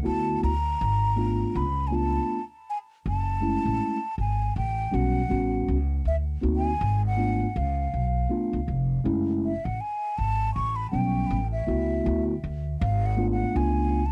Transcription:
0.03 0.36 D2 medium
0.03 0.50 A3 medium
0.03 0.51 B3 medium
0.03 0.51 E4 medium
0.03 0.51 F#4 medium
0.03 0.41 A5 loud
0.43 0.74 D2 medium
0.43 1.58 A#5 loud
0.81 1.42 G#1 loud
1.16 1.63 A3 medium
1.16 1.64 B3 medium
1.16 1.64 D4 medium
1.16 1.64 F4 medium
1.55 2.17 C#2 loud
1.55 1.89 B5 medium
1.87 2.38 A3 medium
1.87 1.96 G#5 medium
1.92 2.38 B3 medium
1.92 2.39 D4 medium
1.92 2.39 F4 medium
1.92 2.44 A5 medium
2.70 2.78 G#5 medium
3.06 3.55 F#1 medium
3.06 4.15 A5 loud
3.41 3.97 G#3 medium
3.41 3.97 A3 medium
3.41 3.98 C#4 medium
3.41 3.98 E4 medium
3.66 3.78 A1 medium
4.18 4.49 G#1 medium
4.18 4.54 G#5 medium
4.56 4.87 A1 medium
4.56 4.96 G5 medium
4.91 5.24 B1 medium
4.91 5.20 G3 medium
4.91 5.21 B3 medium
4.91 5.21 C#4 medium
4.91 5.21 F#4 medium
4.91 5.69 F#5 medium
5.29 5.62 A1 medium
5.29 5.76 G3 medium
5.29 5.76 B3 medium
5.29 5.76 C#4 medium
5.29 5.77 F#4 medium
5.68 5.99 C#2 medium
6.05 6.36 D2 medium
6.05 6.16 E5 medium
6.41 6.74 D2 medium
6.41 6.70 A#3 medium
6.41 6.71 C4 medium
6.41 6.71 D#4 medium
6.41 6.71 F#4 medium
6.56 7.02 G#5 loud
6.81 7.42 G#1 loud
7.07 7.59 F#5 medium
7.17 7.46 A3 medium
7.17 7.46 B3 medium
7.17 7.46 D4 medium
7.17 7.46 F4 medium
7.56 7.86 C#2 loud
7.56 8.31 F5 medium
7.94 8.24 B1 medium
8.29 8.58 A3 medium
8.29 8.58 B3 medium
8.29 8.59 D4 medium
8.29 8.59 F4 medium
8.53 8.65 C#2 medium
8.68 8.99 F1 medium
9.04 9.54 F#1 medium
9.04 9.51 G#3 medium
9.04 9.51 A3 medium
9.04 9.52 C#4 medium
9.04 9.52 E4 medium
9.44 9.66 E5 medium
9.64 9.78 A1 medium
9.64 9.82 F#5 medium
9.81 10.19 G#5 medium
10.18 10.49 G#1 medium
10.18 10.54 A5 loud
10.55 10.86 A1 medium
10.55 10.77 C#6 loud
10.76 10.91 B5 medium
10.91 11.24 B1 medium
10.91 11.39 F#3 medium
10.91 11.39 G3 medium
10.91 11.39 B3 medium
10.91 11.39 C#4 medium
10.91 11.48 G5 medium
11.30 11.61 A1 loud
11.52 12.23 E5 medium
11.67 11.99 C#2 medium
11.67 12.03 A3 medium
11.67 12.04 B3 medium
11.67 12.04 E4 medium
11.67 12.05 F#4 medium
12.04 12.37 D2 loud
12.04 12.33 A3 medium
12.04 12.33 B3 medium
12.04 12.33 E4 medium
12.04 12.34 F#4 medium
12.44 12.74 D2 medium
12.80 13.43 G#1 loud
12.80 13.07 F5 medium
13.06 13.31 F#5 medium
13.17 13.53 A3 medium
13.17 13.54 B3 medium
13.17 13.54 D4 medium
13.17 13.55 F4 medium
13.31 13.58 F#5 medium
13.54 14.11 C#2 medium
13.54 14.01 A3 medium
13.54 14.01 B3 medium
13.54 14.02 D4 medium
13.54 14.02 F4 medium
13.54 14.07 G#5 medium
14.06 14.11 A5 loud

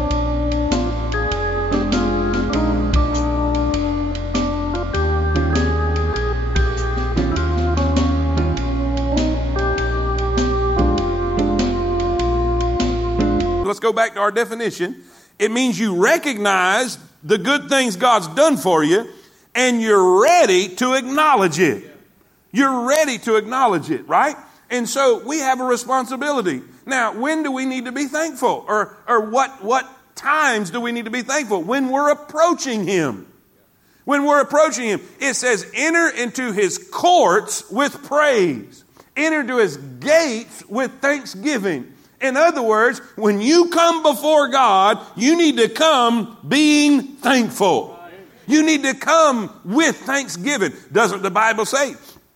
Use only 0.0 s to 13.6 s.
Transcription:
0.00 0.74 D4 medium
0.10 0.67 A#1 medium
0.10 kick soft
0.10 ride medium
0.52 ride soft
0.70 1.27 A1 medium
0.70 0.90 F4 medium
0.70 snare medium
0.70 hi-hat pedal soft
0.70 ride medium
1.12 1.75 G#4 loud
1.12 ride soft
1.31 2.48 F1 medium
1.31 kick soft
1.31 ride medium
1.71 2.48 G#3 soft
1.71 2.48 C4 medium
1.71 2.48 D4 medium
1.71 1.82 G4 medium
1.71 snare soft
1.71 ride soft
1.92 2.33 F4 medium
1.92 snare medium
1.92 hi-hat pedal medium
1.92 ride medium
2.33 2.41 F4 medium
2.33 snare soft
2.33 ride soft
2.50 3.69 A#1 medium
2.50 2.89 G#3 soft
2.50 2.89 C4 medium
2.50 2.53 D4 medium
2.50 2.90 D4 medium
2.50 kick soft
2.50 ride medium
2.55 2.73 D#4 medium
2.93 4.11 D4 medium
2.93 kick medium
2.93 ride medium
3.14 hi-hat pedal medium
3.55 ride soft
3.74 4.90 F1 medium
3.74 kick soft
3.74 ride medium
4.15 ride soft
4.34 4.76 D4 medium
4.34 snare medium
4.34 hi-hat pedal medium
4.34 ride medium
4.74 4.83 F4 medium
4.74 ride soft
4.94 6.11 D#2 medium
4.94 5.49 G4 medium
4.94 kick soft
4.94 ride medium
5.35 5.53 D#3 medium
5.35 5.53 G3 medium
5.35 5.53 C#4 medium
5.35 5.53 F4 medium
5.35 ride soft
5.50 5.55 G4 medium
5.50 6.13 G#4 medium
5.55 snare medium
5.55 hi-hat pedal medium
5.55 ride medium
5.96 ride soft
6.14 7.32 A#1 medium
6.14 6.33 G#4 medium
6.14 kick soft
6.14 ride soft
6.55 7.12 G4 medium
6.55 kick medium
6.55 ride medium
6.76 hi-hat pedal medium
6.96 snare soft
7.16 7.34 D#3 medium
7.16 7.34 G3 medium
7.16 7.35 C#4 medium
7.16 7.35 F4 medium
7.16 snare soft
7.16 ride soft
7.32 7.36 E4 medium
7.36 8.53 D#2 medium
7.36 7.74 F4 medium
7.36 kick soft
7.36 ride medium
7.57 snare soft
7.77 9.17 C#4 medium
7.77 snare soft
7.77 ride soft
7.96 snare medium
7.96 hi-hat pedal medium
7.96 ride medium
8.37 8.55 D#3 medium
8.37 8.55 G3 medium
8.37 8.55 C#4 medium
8.37 8.55 F4 medium
8.37 ride soft
8.57 9.74 A#1 medium
8.57 kick soft
8.57 ride medium
8.97 ride soft
9.12 9.17 D4 medium
9.12 9.34 D#4 medium
9.17 snare medium
9.17 hi-hat pedal medium
9.17 ride medium
9.56 10.81 G4 loud
9.56 ride soft
9.78 10.95 A#1 medium
9.78 kick soft
9.78 ride medium
10.18 ride soft
10.37 snare medium
10.37 hi-hat pedal soft
10.37 ride medium
10.76 10.96 G#3 medium
10.76 10.97 C4 medium
10.76 10.97 D4 medium
10.76 13.64 F4 medium
10.76 kick medium
10.76 ride soft
10.98 12.15 F1 medium
10.98 kick soft
10.98 ride medium
11.37 11.56 G#3 medium
11.37 11.57 C4 medium
11.37 11.57 D4 medium
11.37 ride soft
11.59 snare medium
11.59 hi-hat pedal medium
11.59 ride medium
12.00 ride soft
12.19 12.76 A#1 medium
12.19 kick soft
12.19 ride medium
12.60 ride soft
12.80 13.37 A1 medium
12.80 snare medium
12.80 hi-hat pedal medium
12.80 ride medium
13.19 13.37 G#3 medium
13.19 13.38 C4 medium
13.19 13.38 D4 medium
13.19 ride soft
13.40 13.64 F1 medium
13.40 kick soft
13.40 ride soft

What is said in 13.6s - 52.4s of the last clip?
Let's go back to our definition. It means you recognize the good things God's done for you and you're ready to acknowledge it. You're ready to acknowledge it, right? And so we have a responsibility. Now, when do we need to be thankful? Or, or what, what times do we need to be thankful? When we're approaching Him. When we're approaching Him, it says, enter into His courts with praise. Enter to His gates with thanksgiving. In other words, when you come before God, you need to come being thankful. You need to come with thanksgiving. Doesn't the Bible say?